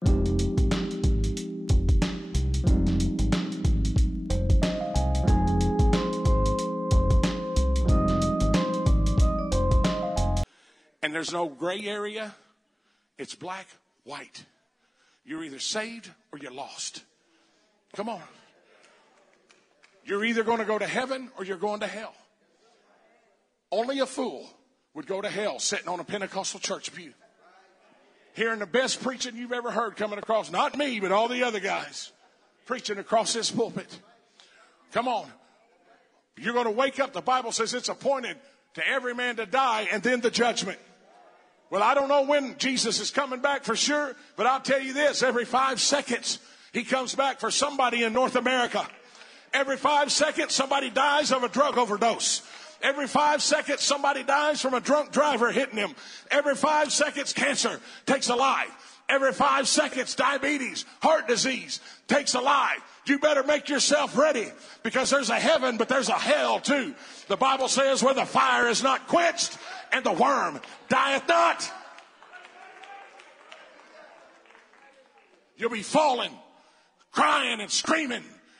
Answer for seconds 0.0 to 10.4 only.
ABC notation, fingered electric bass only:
X:1
M:4/4
L:1/16
Q:"Swing 16ths" 1/4=92
K:Fm
V:1 name="Fingered electric bass" clef=bass
F,,,3 A,,, z2 A,,,2 z2 F,,,2 z2 C,,2 | F,,,3 A,,, z2 A,,,2 z2 F,,,2 z2 C,,2 | F,,,3 A,,, z2 A,,,2 z2 F,,,2 z2 C,,2 | F,,,3 A,,, z2 A,,,2 z2 F,,,2 z2 F,,,2 |]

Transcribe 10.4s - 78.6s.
And there's no gray area. It's black, white. You're either saved or you're lost. Come on. You're either going to go to heaven or you're going to hell. Only a fool would go to hell sitting on a Pentecostal church pew. Hearing the best preaching you've ever heard coming across, not me, but all the other guys preaching across this pulpit. Come on. You're going to wake up. The Bible says it's appointed to every man to die and then the judgment. Well, I don't know when Jesus is coming back for sure, but I'll tell you this every five seconds, he comes back for somebody in North America. Every five seconds, somebody dies of a drug overdose. Every five seconds, somebody dies from a drunk driver hitting him. Every five seconds, cancer takes a life. Every five seconds, diabetes, heart disease takes a life. You better make yourself ready because there's a heaven, but there's a hell too. The Bible says where the fire is not quenched and the worm dieth not. You'll be falling, crying and screaming